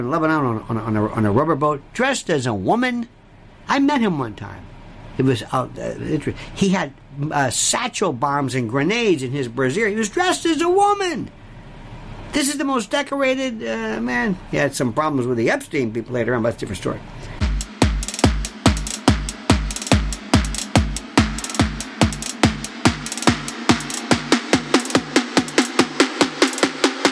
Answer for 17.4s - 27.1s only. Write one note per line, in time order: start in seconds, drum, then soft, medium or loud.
17.61 closed hi-hat medium
17.82 kick medium
17.82 snare soft
17.82 closed hi-hat medium
18.03 closed hi-hat soft
18.08 closed hi-hat medium
18.14 closed hi-hat soft
18.19 closed hi-hat medium
18.24 kick medium
18.24 snare soft
18.24 closed hi-hat medium
18.45 closed hi-hat medium
18.66 kick loud
18.66 snare soft
18.66 closed hi-hat medium
18.77 closed hi-hat medium
18.87 closed hi-hat medium
18.90 closed hi-hat medium
18.94 closed hi-hat medium
19.08 kick medium
19.08 snare medium
19.08 closed hi-hat medium
19.29 closed hi-hat medium
19.50 kick loud
19.50 snare medium
19.50 closed hi-hat medium
19.71 closed hi-hat soft
19.76 closed hi-hat medium
19.82 closed hi-hat soft
19.87 closed hi-hat medium
19.92 kick medium
19.92 snare medium
19.92 closed hi-hat medium
20.13 closed hi-hat medium
20.34 kick medium
20.34 snare medium
20.34 closed hi-hat medium
20.45 closed hi-hat medium
20.55 closed hi-hat soft
20.58 closed hi-hat medium
20.61 closed hi-hat medium
20.75 kick loud
20.75 snare medium
20.75 closed hi-hat medium
20.96 closed hi-hat medium
21.17 kick medium
21.17 snare medium
21.17 closed hi-hat medium
21.38 closed hi-hat soft
21.44 closed hi-hat medium
21.50 closed hi-hat soft
21.55 closed hi-hat medium
21.59 kick medium
21.59 snare medium
21.59 closed hi-hat medium
21.80 closed hi-hat medium
22.01 kick medium
22.01 snare medium
22.01 closed hi-hat medium
22.13 closed hi-hat medium
22.22 closed hi-hat soft
22.26 closed hi-hat medium
22.29 closed hi-hat medium
22.43 kick loud
22.43 snare medium
22.43 closed hi-hat medium
22.64 closed hi-hat medium
22.85 kick medium
22.85 snare medium
22.85 closed hi-hat medium
23.06 closed hi-hat soft
23.12 closed hi-hat medium
23.17 closed hi-hat soft
23.22 closed hi-hat medium
23.27 kick medium
23.27 snare medium
23.27 closed hi-hat medium
23.48 closed hi-hat medium
23.69 kick loud
23.69 snare medium
23.69 closed hi-hat medium
23.80 closed hi-hat medium
23.90 closed hi-hat soft
23.94 closed hi-hat medium
23.97 closed hi-hat medium
24.11 kick loud
24.11 snare medium
24.11 closed hi-hat medium
24.32 snare medium
24.32 closed hi-hat medium
24.53 kick medium
24.53 snare medium
24.53 closed hi-hat medium
24.74 snare medium
24.74 closed hi-hat soft
24.80 closed hi-hat medium
24.85 closed hi-hat soft
24.90 closed hi-hat medium
24.95 kick loud
24.95 snare medium
24.95 closed hi-hat medium
25.16 snare medium
25.16 closed hi-hat medium
25.37 kick loud
25.37 snare medium
25.37 closed hi-hat medium
25.48 closed hi-hat medium
25.58 snare medium
25.58 closed hi-hat soft
25.62 closed hi-hat medium
25.65 closed hi-hat medium
25.79 kick medium
25.79 snare medium
25.79 closed hi-hat medium
26.00 snare medium
26.00 closed hi-hat medium
26.21 kick medium
26.21 snare medium
26.21 closed hi-hat medium
26.42 snare medium
26.42 closed hi-hat soft
26.47 closed hi-hat medium
26.53 closed hi-hat soft
26.58 closed hi-hat medium
26.63 kick loud
26.63 snare medium
26.63 closed hi-hat medium
26.84 snare medium
26.84 closed hi-hat medium
27.05 kick loud
27.05 snare medium
27.05 closed hi-hat medium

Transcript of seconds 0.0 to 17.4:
in Lebanon on, on, on, a, on a rubber boat, dressed as a woman. I met him one time. It was uh, he had uh, satchel bombs and grenades in his brassiere. He was dressed as a woman. This is the most decorated uh, man. He had some problems with the Epstein people later on, but that's a different story.